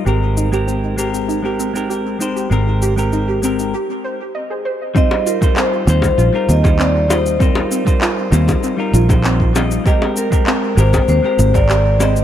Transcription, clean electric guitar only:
\new Staff \with { instrumentName = "Clean electric guitar" } { \time 4/4 \key ees \major \tempo 4 = 98 <aes c' g' bes'>8. <aes c' g' bes'>8. <aes c' g' bes'>8. <aes c' g' bes'>8 <aes c' g' bes'>8. <aes c' g' c''>8 | <aes c' g' bes'>8. <aes c' g' bes'>8. <aes c' g' bes'>8 r2 | <g ees' f' c''>8. <g ees' f' c''>8. <g ees' f' c''>8. <g ees' f' bes'>8 <g ees' f' c''>8. <g ees' f' ees''>8 | <g ees' f' c''>8. <g ees' f' c''>8. <g ees' f' c''>8. <g ees' f' bes'>8 <g ees' f' c''>8. <g ees' f' ees''>8 |
<aes c' g' bes'>8. <aes c' g' bes'>8. <aes c' g' bes'>8. <aes c' g' bes'>8 <aes c' g' bes'>8. <aes c' g' c''>8 | }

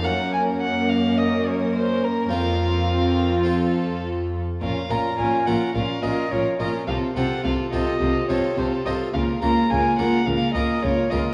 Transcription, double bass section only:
\new Staff \with { instrumentName = "Double bass section" } { \clef bass \time 4/4 \key bes \minor \tempo 4 = 106 r1 | r1 | bes,,8 bes,,8 bes,,8 bes,,8 bes,,8 bes,,8 bes,,8 bes,,8 | c,8 c,8 c,8 c,8 c,8 c,8 c,8 c,8 |
des,8 des,8 des,8 des,8 des,8 des,8 des,8 des,8 | }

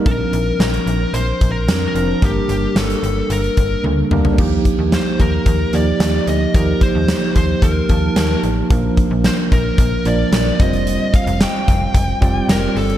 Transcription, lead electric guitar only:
\new Staff \with { instrumentName = "Lead electric guitar" } { \time 4/4 \key ees \lydian \tempo 4 = 111 bes'4 bes'4 \tuplet 3/2 { c''4 bes'8~ bes'8 bes'4 } | g'4 a'4 bes'4 r4 | r4 c''8 bes'4 d''4 ees''8 | bes'8 c''4 c''8 bes'4. r8 |
r4 c''8 bes'4 d''4 ees''8~ | ees''8 f''8 g''2 bes'8 a'8 | }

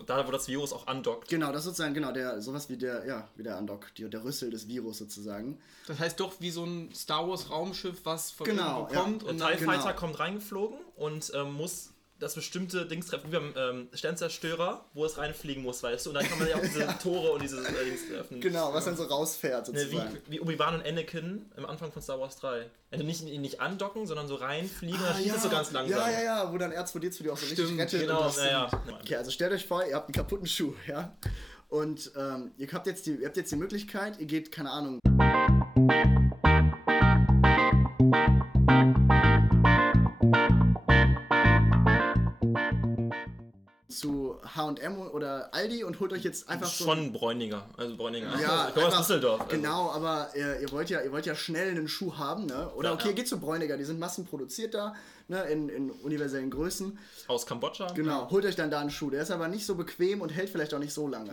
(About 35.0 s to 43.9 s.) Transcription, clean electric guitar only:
\new Staff \with { instrumentName = "Clean electric guitar" } { \time 4/4 \key c \minor \tempo 4 = 108 r16 <bes ees' g' bes'>16 <bes ees' g' c''>16 r8. <bes ees' g' bes'>16 r8. <bes ees' g' bes'>16 r8 <bes ees' g' bes'>16 <bes ees' g' bes'>16 r16 | r16 <bes ees' g' bes'>16 <bes ees' g' c''>16 r8. <bes ees' g' bes'>16 r8. <bes ees' g' bes'>16 r8 <bes ees' g' bes'>16 <bes ees' g' bes'>16 r16 | r16 <bes d' f' bes'>16 <bes d' f' c''>16 r8. <bes d' f' bes'>16 r8. <bes d' f' bes'>16 r8 <bes d' f' bes'>16 <bes d' f' bes'>16 r16 | r16 <bes d' f' bes'>16 <bes d' f' c''>16 r8. <bes d' f' bes'>16 r8. <bes d' f' bes'>16 r8. <bes d' f' bes'>16 r16 | }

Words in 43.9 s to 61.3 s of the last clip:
zu HM oder Aldi und holt euch jetzt einfach so. Schon Bräuninger. Also Bräuninger. Ja, ich komme aus Düsseldorf. Also. Genau, aber ihr, ihr, wollt ja, ihr wollt ja schnell einen Schuh haben, ne? Oder Ja, okay, ja. geht zu Bräuniger, die sind massenproduziert da, ne? In, in universellen Größen. Aus Kambodscha. Genau, holt euch dann da einen Schuh. Der ist aber nicht so bequem und hält vielleicht auch nicht so lange.